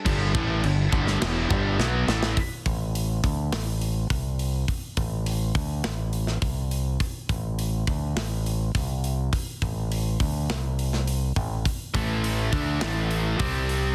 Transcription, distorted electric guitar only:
\new Staff \with { instrumentName = "Distorted electric guitar" } { \clef bass \time 4/4 \key g \lydian \tempo 4 = 103 <g, d g>8 <a, e a>8 <g, d>8 <g, d g>8 <e, b, e>8 <g, d g>8 <b, fis b>8 <a, e a>8 | r1 | r1 | r1 |
r1 | r8 <a, e a>4 <d a d'>8 <a, e a>4 <c g c'>4 | }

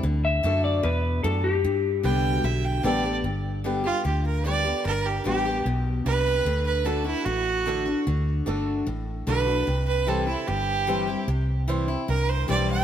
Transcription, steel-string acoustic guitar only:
\new Staff \with { instrumentName = "Steel-string acoustic guitar" } { \time 4/4 \key g \major \tempo 4 = 149 << { r4 <d a d' fis'>4 r2 | r4 <d g b g'>4 r4 <d g b g'>8 <b g'>8 | r4 <d g b g'>8 <b g'>8 r4 <d g b g'>8 <b g'>8 | r4 <d g b g'>8 <b g'>8 r2 |
r4 <d a d' fis'>8 <d' fis'>8 r4 <d a d' fis'>8 <d' fis'>8 | r4 <d a d' fis'>4 r4 <d a d' fis'>8 <d' fis'>8 | r4 <e g c' e'>8 <c' e'>8 r4 <e g c' e'>8 <c' e'>8 | r4 <e g c' e'>8 <c' e'>8 r4 <e g c' e'>4 | } \\ { d2 b,4 a,4 | g,2 d2 | g,2 d2 | g,2 b,4 c4 |
d2 a,2 | d2 a,2 | c2 g,2 | c2 g,2 | } >> }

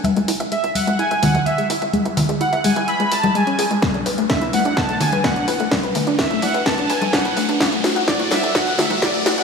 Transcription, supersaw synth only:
\new Staff \with { instrumentName = "Supersaw synth" } { \time 4/4 \key b \dorian \tempo 4 = 127 r4 e''8 fis''8 gis''8 fis''8 e''8 r8 | r4 fis''8 gis''8 b''8 a''8 gis''8 r8 | r4 e''8 fis''8 a''8 gis''8 fis''8 r8 | r4 e''8 fis''8 a''8 gis''8 fis''8 r8 |
r4 d''8 e''8 fis''8 e''8 d''8 r8 | }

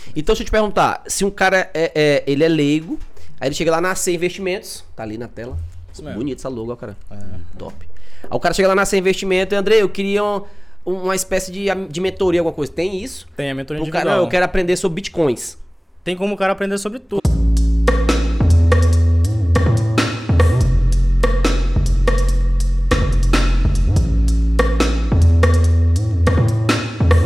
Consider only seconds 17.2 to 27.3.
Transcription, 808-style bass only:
\new Staff \with { instrumentName = "808-style bass" } { \clef bass \time 4/4 \key c \major \tempo 4 = 143 a,,2~ a,,8. e,4~ e,16~ | e,8. a,16. e,16. e,16 a,4 r8 e,8 c16 | f,,2~ f,,8. f,,4~ f,,16~ | f,,4. f,,16 f,,4. f,,8 a,16 |
a,,2~ a,,8. e,4~ e,16~ | e,8. a,16. e,16. e,16 a,4 r8 e,8 c16 | }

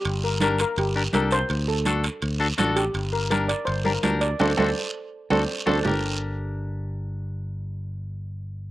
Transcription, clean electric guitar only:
\new Staff \with { instrumentName = "Clean electric guitar" } { \time 4/4 \key g \minor \tempo 4 = 165 r4 <d' g' bes'>8 r4 <d' g' bes'>8 <d' g' a'>8 r8 | r4 <d' fis' a'>8 r4 <d' fis' a'>8 <d' fis' a'>8 r8 | r4 <d' g' bes'>8 r4 <d' g' bes'>8 <d' g' bes'>8 r8 | <d' fis' a'>8 <d' fis' a'>8 r4. <d' fis' a'>8 r8 <d' fis' a'>8 |
<d' g' bes'>1~ | <d' g' bes'>1 | }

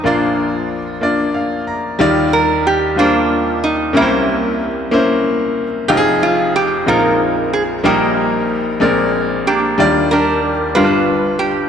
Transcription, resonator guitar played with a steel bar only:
\new Staff \with { instrumentName = "Resonator guitar played with a steel bar" } { \time 6/8 \key ees \major \tempo 4. = 62 << { f'2~ f'8 r8 | r8 bes'8 g'8 f'4 ees'8 | e'4 r2 | r8 f'8 g'8 bes'4 aes'8 |
g'2 r8 g'8~ | g'8 bes'4 b'4 g'8 | } \\ { <bes d'>2~ <bes d'>8 r8 | r4. <bes d'>4. | <g bes>4. r4. | r4. <ees' f'>4. |
<bes ees'>2 r8 <bes d'>8~ | <bes d'>8 <d' g'>4 <d' f'>4. | } >> }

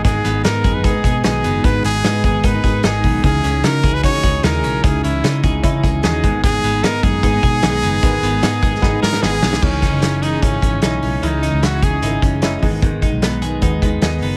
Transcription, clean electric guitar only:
\new Staff \with { instrumentName = "Clean electric guitar" } { \time 4/4 \key gis \minor \tempo 4 = 150 gis,8 b8 dis'8 gis'8 dis'8 gis'8 dis'8 b8 | gis,8 b8 dis'8 gis'8 dis'8 gis'8 dis'8 b8 | cis8 cis'8 dis'8 gis'8 dis'8 gis'8 dis'8 cis'8 | cis8 cis'8 dis'8 gis'8 dis'8 gis'8 dis'8 gis,8 |
gis,8 b8 dis'8 gis'8 dis'8 gis'8 dis'8 b8 | gis,8 b8 dis'8 gis'8 dis'8 gis'8 dis'8 b8 | cis8 dis'8 cis'8 gis'8 dis'8 cis'8 dis'8 cis'8 | cis8 dis'8 cis'8 gis'8 dis'8 cis'8 dis'8 gis,8 |
gis,8 dis'8 b8 gis'8 dis'8 b8 dis'8 b8 | }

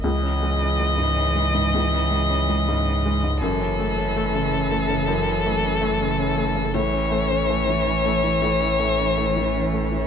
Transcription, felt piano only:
\new Staff \with { instrumentName = "Felt piano" } { \time 3/4 \key cis \minor \tempo 4 = 107 \tuplet 3/2 { cis,8 cis'8 gis8 cis'8 gis8 gis,8 cis'8 gis8 gis,8 } | \tuplet 3/2 { cis,8 cis'8 gis8 cis'8 gis8 gis,8 cis'8 gis8 gis,8 } | \tuplet 3/2 { fis,8 cis'8 a8 cis'8 a8 cis8 cis'8 a8 cis8 } | \tuplet 3/2 { fis,8 cis'8 a8 cis'8 a8 cis8 cis'8 a8 cis8 } |
\tuplet 3/2 { a,8 cis'8 a8 cis'8 a8 e8 cis'8 a8 e8 } | \tuplet 3/2 { a,8 cis'8 a8 cis'8 a8 e8 cis'8 a8 e8 } | }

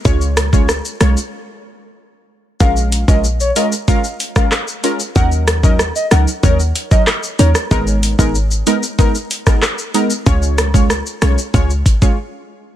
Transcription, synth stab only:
\new Staff \with { instrumentName = "Synth stab" } { \time 4/4 \key des \mixolydian \tempo 4 = 94 <aes des' f' des''>8. <aes des' f' des''>16 r8 <aes des' f' des''>16 r2 r16 | <aes des' f' bes'>8. <aes des' f' bes'>16 r8 <aes des' f' bes'>16 r16 <aes des' f' bes'>16 r8 <aes des' f' bes'>16 r8 <aes des' f' bes'>16 r16 | <ges des' ees' bes'>8. <ges des' ees' bes'>16 r8 <ges des' ees' bes'>16 r16 <ges des' ees' bes'>16 r8 <ges des' ees' bes'>16 r8 <ges des' ees' bes'>16 r16 | <aes ces' ees' bes'>8. <aes ces' ees' bes'>16 r8 <aes ces' ees' bes'>16 r16 <aes ces' ees' bes'>16 r8 <aes ces' ees' bes'>16 r8 <aes ces' ees' bes'>16 r16 |
<aes des' f' des''>8. <aes des' f' des''>16 r8 <aes des' f' des''>16 r16 <aes des' f' des''>16 r8 <aes des' f' des''>16 r4 | }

